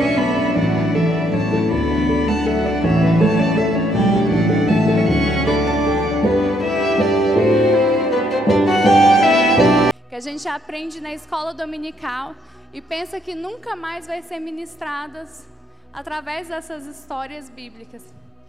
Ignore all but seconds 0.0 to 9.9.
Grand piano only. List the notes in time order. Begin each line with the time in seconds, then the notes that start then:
Already playing: B1 D5
0.00 D4
0.18 D5
0.37 D4
0.56 A1
0.76 D4
0.95 A4
1.14 D4
1.33 A1
1.52 E4 A4
1.72 D2
1.91 D4
2.09 A4
2.28 D4
2.46 A4
2.65 D4
2.84 A1
3.02 C#4
3.21 A4
3.39 C#4
3.57 A4
3.76 C#4
3.94 B1
4.12 D4 G4
4.31 A1
4.49 D4 A4
4.68 A1
4.87 E4 A4
5.08 D2
5.28 D4
5.47 A4
5.67 D4
5.87 A4
6.07 D4
6.23 G2 D4 G4 B4
6.98 G2 D4 G4 B4
7.35 A2 D4 F#4 A4
8.47 G2 D4 G4 B4
8.84 G2 D4 G4 B4
9.57 B1 B3 G4 B4